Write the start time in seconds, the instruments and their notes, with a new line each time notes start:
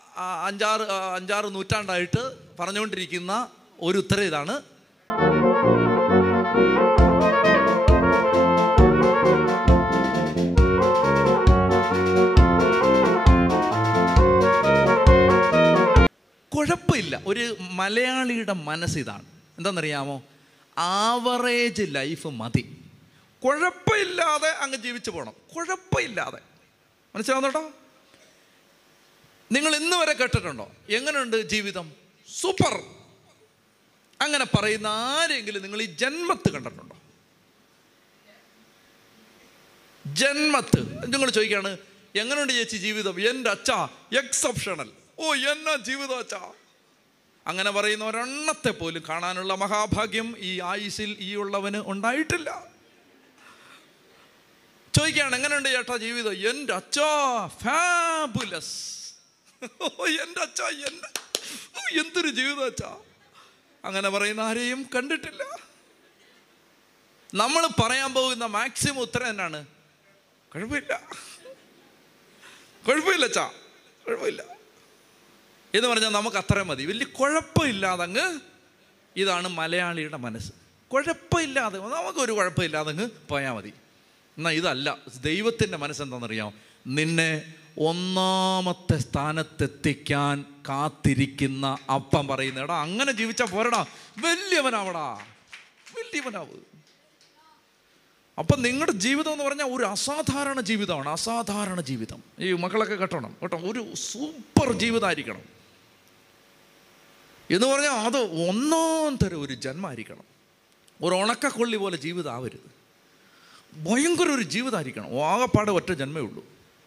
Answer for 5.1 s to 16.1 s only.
5.17 tuba D#2, trombone F#3, euphonium A#3, flugelhorn F#4, trumpet A4
5.30 flugelhorn F#4, trumpet A#4
5.41 trombone F#3, euphonium A#3, flugelhorn A4, trumpet C5
5.52 flugelhorn A#4, trumpet C#5
5.62 tuba A#1, trombone F#3, euphonium A#3, flugelhorn F#4, trumpet C5
5.75 flugelhorn F#4, trumpet A#4
5.86 trombone F#3, euphonium A#3, flugelhorn F4, trumpet A4
5.97 flugelhorn A4, trumpet C5
6.08 tuba F#2, trombone F#3, euphonium A#3, flugelhorn F#4, trumpet A4
6.20 flugelhorn F#4, trumpet A#4
6.31 trombone F#3, euphonium A#3, flugelhorn F4, trumpet A4
6.43 flugelhorn F4, trumpet A4
6.53 tuba C2, trombone F#3, euphonium A#3, flugelhorn F#4, trumpet A#4
6.77 trombone F#3, euphonium A#3, flugelhorn A4, trumpet C5
6.97 tuba F2, trombone F3, euphonium A3, flugelhorn F4, trumpet A4, kick
7.09 flugelhorn A4, trumpet C5
7.19 trombone F3, euphonium A3, flugelhorn C5, trumpet D#5, snare
7.31 flugelhorn A#4, trumpet C#5
7.43 tuba C2, trombone F3, euphonium A3, flugelhorn C5, trumpet D#5, snare
7.55 flugelhorn A#4, trumpet C#5
7.65 trombone F3, euphonium A3, snare
7.75 flugelhorn A4, trumpet C5
7.87 tuba F2, trombone F3, euphonium A3, flugelhorn C5, trumpet D#5, kick
8.00 flugelhorn A#4, trumpet C#5
8.10 trombone F3, euphonium A3, snare
8.22 flugelhorn A4, trumpet C5
8.32 tuba F2, trombone F3, euphonium A3, flugelhorn A4, trumpet C5, snare
8.55 trombone F3, euphonium A3, snare
8.75 tuba D#2, trombone F#3, euphonium A#3, flugelhorn F#4, trumpet A4, kick
8.91 flugelhorn F#4, trumpet A#4
8.98 trombone F#3, euphonium A#3, trumpet C5, snare
9.02 flugelhorn A4
9.13 flugelhorn A#4, trumpet C#5
9.22 tuba D#2, trombone F#3, euphonium A#3, flugelhorn F#4, trumpet C5, snare
9.34 flugelhorn F#4, trumpet A#4
9.44 trombone F#3, euphonium A#3, flugelhorn F4, trumpet A4, snare
9.66 tuba F2, trombone F3, euphonium A3, flugelhorn F4, trumpet A4, kick
9.89 tuba C2, trombone F3, euphonium A3, snare
10.03 snare
10.11 tuba D#2, trombone F3, euphonium A3, snare
10.25 snare
10.33 tuba F2, trombone F3, euphonium A3, snare
10.56 tuba F#2, flugelhorn F#4, trumpet A#4, kick
10.78 trombone F#3, euphonium A#3, flugelhorn A4, trumpet C5, snare
10.94 snare
11.02 tuba C#2, flugelhorn A#4, trumpet C#5, snare
11.14 snare
11.24 trombone F#3, euphonium A#3, flugelhorn A4, trumpet C5, snare
11.35 flugelhorn F#4, trumpet A#4
11.46 tuba F#2, flugelhorn C#4, trumpet F#4, kick
11.69 trombone F#3, euphonium A#3, flugelhorn F4, trumpet A4, snare
11.82 snare
11.91 tuba F#2, flugelhorn F#4, trumpet A#4, snare
12.05 snare
12.15 trombone F#3, euphonium A#3, snare
12.35 tuba F2, flugelhorn F4, trumpet A4, kick
12.59 trombone F3, euphonium A3, flugelhorn F#4, trumpet A#4, snare
12.71 snare
12.81 tuba C2, flugelhorn A4, trumpet C5, snare
12.93 snare
13.03 trombone F3, euphonium A3, flugelhorn F#4, trumpet A#4, snare
13.15 flugelhorn F4, trumpet A4
13.26 tuba F2, flugelhorn C4, trumpet F4, kick
13.48 trombone F3, euphonium A3, flugelhorn D#4, trumpet F#4, snare
13.61 snare
13.71 tuba A2, flugelhorn F4, trumpet A4, snare
13.83 snare
13.93 tuba F2, trombone F3, euphonium A3, snare
14.06 snare
14.16 tuba F#2, flugelhorn F#4, trumpet C5, kick
14.38 trombone F#3, euphonium A#3, flugelhorn A#4, snare
14.42 trumpet C#5
14.52 snare
14.62 tuba C#2, flugelhorn A#4, trumpet D#5, snare
14.74 snare
14.83 trombone F#3, euphonium A#3, flugelhorn A#4, trumpet C#5, snare
14.95 flugelhorn A4, trumpet C5
15.06 tuba F#2, flugelhorn F#4, trumpet C5, kick
15.28 trombone F#3, euphonium A#3, flugelhorn A#4, trumpet C#5, snare
15.42 snare
15.51 tuba E2, flugelhorn A#4, trumpet D#5, snare
15.64 snare
15.73 trombone F#3, euphonium A#3, flugelhorn A#4, trumpet C#5, snare
15.86 flugelhorn A4, trumpet C5
15.95 tuba F2, flugelhorn F4, trumpet A#4, kick